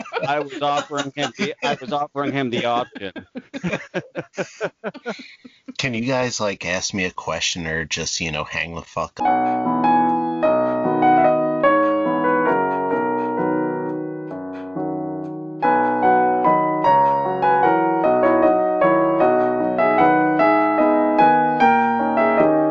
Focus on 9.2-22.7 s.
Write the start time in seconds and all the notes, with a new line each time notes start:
9.25 B1 F#5
9.65 E3 B3 E4
9.84 G#5
10.43 B1 D#5
10.84 D#3 B3 F#4
11.02 F#5
11.18 E5
11.24 D#5
11.63 G#2 C#5
12.05 E3 B3 E4
12.24 B4
12.45 F#2 C#3 F#3 F#4 A#4
12.91 B1 A#4
13.37 D#3 F#3 F#4 B4
14.31 F#2
14.75 D#3 F#3 F#4
15.62 B1 B4 G#5
16.03 F#3 F#4 B4 F#5
16.44 D#3 F#3 F#4 D#5 B5
16.84 C#2 C#5 A#5
17.25 F#3 F#4
17.42 B4 G#5
17.63 E3 F#3 F#4 A#4 F#5
18.04 B1 F#4 D#5
18.23 E4 C#5
18.42 F#3 D#4 F#4 D#5
18.81 D#3 F#3 D#4 E4 C#5
19.20 B1 F#4 D#5
19.59 F#3 D#4
19.78 G#4 E5
19.98 D#3 F#3 D#4 B4 F#5
20.39 G#2 G#4 E5
20.78 B3 D#4 G#4 D#5
21.19 D#3 B3 D#4 B4 G#5
21.60 A#2 A#4 G5
21.99 C#4 D#4
22.17 G#4 E5
22.38 D#3 C#4 D#4 G4 D#5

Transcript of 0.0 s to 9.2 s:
I was offering him. The, I was offering him the option. Can you guys like ask me a question or just you know hang the fuck